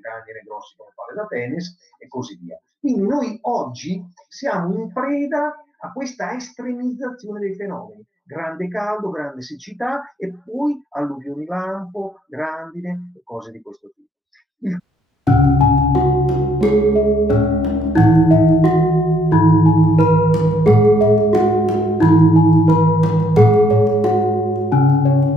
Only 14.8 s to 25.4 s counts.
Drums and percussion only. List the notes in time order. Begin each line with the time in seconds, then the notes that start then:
15.27 kendang low
15.44 kendang slap
15.61 kendang low
15.78 kendang slap
15.95 kendang high
16.29 kendang high
16.63 kendang high
16.80 kendang slap
17.30 kendang low
17.64 kendang high
17.81 kendang slap
17.98 kendang low
18.15 kendang slap
18.32 kendang low
18.49 kendang slap
18.65 kendang high
19.50 kendang slap
19.84 kendang slap
20.00 kendang low
20.34 kendang high
20.51 kendang slap
20.67 kendang low
20.85 kendang slap
21.02 kendang low
21.18 kendang slap
21.35 kendang high
21.69 kendang high
22.02 kendang high
22.19 kendang slap
22.53 kendang slap
22.70 kendang low
23.03 kendang high
23.20 kendang slap
23.36 kendang low
23.54 kendang slap
23.70 kendang low
23.87 kendang slap
24.04 kendang high
24.22 kendang slap
24.56 kendang slap
24.90 kendang slap
25.23 kendang slap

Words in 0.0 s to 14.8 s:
grandine grossi come palle da tennis e così via. Quindi noi oggi siamo in preda a questa estremizzazione dei fenomeni. Grande caldo, grande siccità e poi alluvioni lampo, grandine e cose di questo tipo. Il